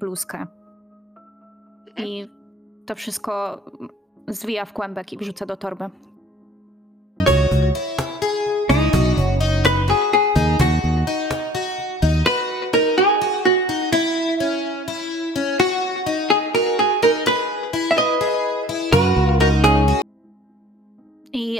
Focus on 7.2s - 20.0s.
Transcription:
7.26 C#2 F#4 C#5, cajon bass
7.51 C#2, cajon bass
7.75 E4, cajon slap
7.99 cajon slap
8.22 G#4, cajon slap
8.46 cajon slap
8.69 C#2 D#4 E4, cajon bass
8.93 B1 F#4, cajon bass
9.17 F#1 C#4, cajon bass
9.41 D#4, cajon slap
9.65 B4, cajon slap
9.88 F#4 G#4, cajon slap
10.12 G#4, cajon slap
10.36 D#2 D#4, cajon bass
10.59 D#2 F#4, cajon bass
10.83 D#2, cajon slap
11.07 D#4, cajon slap
11.31 cajon slap
11.55 F#4, cajon slap
11.78 cajon slap
12.02 D#2 D#4, cajon slap
12.26 F#4 B4
12.73 D#4 A#4
12.98 G#4
13.21 F#4
13.45 F#4
13.69 D#4
13.92 E4
14.40 C#4
14.88 E4
15.36 C#4
15.60 F#4
16.07 D#4
16.30 G#4
16.55 F#4 A#4
16.79 G#4
17.02 D#4 A#4
17.26 G#4 B4
17.73 E4
17.91 E5
17.97 B4 D#5
18.21 G#4
18.69 E4
18.92 F#2 F#4 B4, cajon bass
19.17 C#2, cajon slap
19.26 F4 A#4
19.40 D#4 F#4 A#4
19.64 C#4 G#4, cajon slap
19.88 F#4, cajon slap

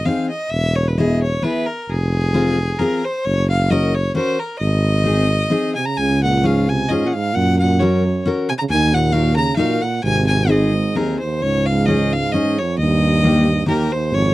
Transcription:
0.05 C4 D#4 G#4 F5
0.30 D#5
0.50 E1 E5
0.75 C#5
0.88 B4
0.98 B3 E4 G#4 D#5
1.22 C#5
1.42 B3 E4 G#4 B4
1.66 A#4
1.82 A#4
1.89 F1 G#4
2.34 C4 F4 G#4
2.79 C4 F4 G#4 A#4
3.05 C5
3.25 F#1 C#5
3.50 F5
3.70 C#4 F#4 A#4 D#5
3.95 C#5
4.15 C#4 F#4 A#4 C5
4.39 A#4
4.59 G#1 D#5
5.04 C4 D#4 G#4
5.50 C4 D#4 G#4
5.75 C3 G#5
5.86 C#3 A#5
5.97 C#2 C#3 G#5
6.23 A#2 F#5
6.43 G#2 C#4 F4 G#4 F5
6.69 C3 G#5
6.89 G#2 C#4 F4 G#4 D#5
7.06 A#2 F#5
7.13 G#2 F5
7.33 F#2 A#2 F#5
7.59 A#2 F#5
7.79 F#2 C#4 F#4 A#4 C#5
8.26 C#4 F#4 A#4
8.49 C3 G#5
8.58 C#3 A#5
8.69 D#2 D#3 G#5
8.93 A#2 F#5
9.12 A#2 D#4 F#4 A#4 F5
9.35 C#3 A#5
9.56 A#2 D#4 F#4 A#4 F5
9.80 A#2 F#5
10.04 G#1 C3 G#5
10.27 C3 G#5
10.48 G#2 C4 D#4 G#4 D#5
10.95 D#2 C4 D#4 G#4 A#4
11.19 D#2 C5
11.42 C#2 G#2 C#5
11.66 G#2 F5
11.86 C#4 D#4 D#5
11.90 G#2 G#4
12.12 F5
12.18 G#2
12.32 C#4 D#4 G#4 D#5
12.39 G#2
12.58 F2 C#5
12.78 D#2 G2 D#5
13.24 A#3 D#4 G4
13.66 D#2 A#3 D#4 G4 A#4
13.92 D#2 C5
14.12 G#1 F2 C#5

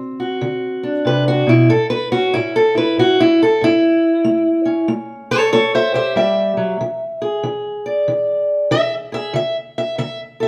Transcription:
Already playing: D3 C4
0.20 F#4
0.41 D3
0.83 D4
1.05 C3 B4
1.28 F#4
1.47 B2 E4
1.69 A2 A4
1.90 B4
2.12 C#4 F#4
2.34 A2 E4
2.56 A4
2.75 E4 B4
2.97 A2 F#4
3.20 E4
3.43 A4
3.61 A2 E4
4.25 A3
4.65 C#4
4.88 A3
5.31 A4 C#5
5.53 A3 A4 C#5
5.75 C5 E5
5.94 G4 C5 E5
6.16 G3 E5
6.57 F#3
6.81 E3
7.22 G#4
7.43 E3
7.86 D5
8.08 E3
8.71 E3 E5
9.12 G#4 E5
9.34 D3 E5
9.78 E5
9.98 D3 E5
10.40 A4 E5

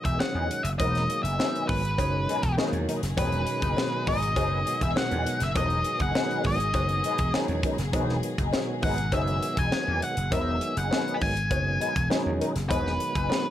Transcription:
Already playing: B2 D#3 F#4 G#4
0.05 E1 F#3 B3 D#4 G#4 E5, kick, closed hi-hat
0.19 D#3 F#3 G#3 C#4 F#5, snare, cowbell
0.35 E2 F#3 B3 D#4 G#4
0.50 muted clean electric guitar stroke, closed hi-hat
0.63 F#1 E5, muted clean electric guitar stroke, closed hi-hat
0.79 E1 D#3 F#3 G#3 A#3 B3 D#4 A#4 D#5, kick, closed hi-hat, cowbell
0.95 snare, closed hi-hat
1.10 muted clean electric guitar stroke, closed hi-hat
1.23 F#1 F#3 B3 D#4 G#4 E5, closed hi-hat
1.38 D#3 F#3 G#3 B3 D#4 G#4, snare, cowbell
1.55 closed hi-hat
1.68 G#1 B4, muted clean electric guitar stroke, kick, open hi-hat
1.84 muted clean electric guitar stroke, closed hi-hat
1.98 F#1 D#3 F#3 G#3 C#4, muted clean electric guitar stroke, kick, closed hi-hat, cowbell
2.14 muted clean electric guitar stroke
2.29 F#3 B3 D#4 G#4, closed hi-hat
2.43 E1, muted clean electric guitar stroke, kick, closed hi-hat
2.57 D#3 F#3 G#3 A#3 B3 D#4 G#4, snare, cowbell
2.73 E2, muted clean electric guitar stroke, closed hi-hat
2.88 F#3 B3 D#4 A#4, closed hi-hat
3.03 F#1, muted clean electric guitar stroke, snare, closed hi-hat
3.17 E1 D#3 F#3 G#3 B3 C#4 D#4 G#4 B4, kick, closed hi-hat, cowbell
3.32 closed hi-hat
3.47 muted clean electric guitar stroke, closed hi-hat
3.62 F#1 F#3 B3 D#4 G#4, kick, closed hi-hat
3.77 D#3 F#3 G#3 B3, snare, cowbell
3.92 muted clean electric guitar stroke
4.06 G#1 F#3 B3 D#4 G#4 D#5, kick, open hi-hat
4.21 muted clean electric guitar stroke, closed hi-hat
4.36 F#1 D#3 F#3 G#3 B3 D#4 G#4, kick, closed hi-hat, cowbell
4.66 muted clean electric guitar stroke, closed hi-hat
4.81 E1 F#3 B3 D#4 G#4 E5, kick, closed hi-hat
4.96 D#3 F#3 G#3 B3 F#5, muted clean electric guitar stroke, snare, cowbell
5.10 E2 F#3 B3 D#4 G#4, closed hi-hat
5.26 closed hi-hat
5.40 F#1 E5, muted clean electric guitar stroke, snare, closed hi-hat
5.55 E1 D#3 F#3 G#3 B3 D#4 A#4 D#5, kick, closed hi-hat, cowbell
5.70 closed hi-hat
5.84 muted clean electric guitar stroke, closed hi-hat
6.00 F#1 F#3 B3 D#4 G#4 F#5, kick, closed hi-hat
6.15 D#3 F#3 G#3 B3 D#4 G#4, snare, cowbell
6.31 closed hi-hat
6.44 G#1 D#5, kick, open hi-hat
6.60 muted clean electric guitar stroke, closed hi-hat
6.74 F#1 D#3 F#3 G#3 B3, muted clean electric guitar stroke, kick, closed hi-hat, cowbell
6.89 muted clean electric guitar stroke, closed hi-hat
7.04 F#3 B3 D#4 G#4, closed hi-hat
7.18 E1, muted clean electric guitar stroke, kick, closed hi-hat
7.33 D#3 F#3 G#3 B3 C#4 D#4 G#4, snare, cowbell
7.48 E2, muted clean electric guitar stroke, closed hi-hat
7.63 F#3 B3 D#4 A#4, kick, closed hi-hat
7.78 F#1, muted clean electric guitar stroke, snare, closed hi-hat
7.92 E1 D#3 F#3 G#3 B3 D#4 G#4, kick, closed hi-hat, cowbell
8.09 snare
8.23 muted clean electric guitar stroke, closed hi-hat
8.38 F#1 F#3 B3 D#4 G#4, kick, closed hi-hat
8.52 D#3 F#3 G#3 A#3, snare, cowbell
8.61 B3
8.70 muted clean electric guitar stroke
8.83 G#1 F#3 B3 D#4 G#4 F#5, kick, open hi-hat
8.98 muted clean electric guitar stroke, closed hi-hat
9.12 F#1 D#3 F#3 G#3 B3 D#4 G#4 E5, kick, closed hi-hat, cowbell
9.27 closed hi-hat
9.43 muted clean electric guitar stroke, closed hi-hat
9.57 E1 F#3 B3 D#4 G#4 G#5, kick, closed hi-hat
9.71 D#3 F#3 G#3 B3, snare, cowbell
9.88 E2 F#3 B3 D#4 G#4
10.02 F#5, closed hi-hat
10.17 F#1, muted clean electric guitar stroke, closed hi-hat
10.31 E1 D#3 F#3 G#3 B3 D#4 A#4 E5, kick, closed hi-hat, cowbell
10.61 muted clean electric guitar stroke, closed hi-hat
10.77 F#1 F#3 B3 D#4 G#4 F#5, closed hi-hat
10.90 D#3 F#3 G#3 B3 D#4 G#4, snare, cowbell
11.08 closed hi-hat
11.14 B5
11.21 G#1 G#5, muted clean electric guitar stroke, kick, open hi-hat
11.35 muted clean electric guitar stroke, closed hi-hat
11.50 F#1 D#3 F#3 G#3 B3, kick, closed hi-hat, cowbell
11.66 muted clean electric guitar stroke
11.80 F#3 B3 D#4 G#4, closed hi-hat
11.96 E1, kick, closed hi-hat
12.09 D#3 F#3 G#3 B3 C#4 D#4 G#4, snare, cowbell
12.25 E2, muted clean electric guitar stroke
12.40 F#3 B3 D#4 A#4, closed hi-hat
12.54 F#1, muted clean electric guitar stroke, snare, closed hi-hat
12.69 E1 D#3 F#3 G#3 B3 D#4 G#4 B4, kick, closed hi-hat, cowbell
12.87 snare
13.00 muted clean electric guitar stroke, closed hi-hat
13.15 F#1 F#3 B3 D#4 G#4, kick, closed hi-hat
13.29 D#3 F#3 G#3 B3, snare, cowbell
13.45 muted clean electric guitar stroke

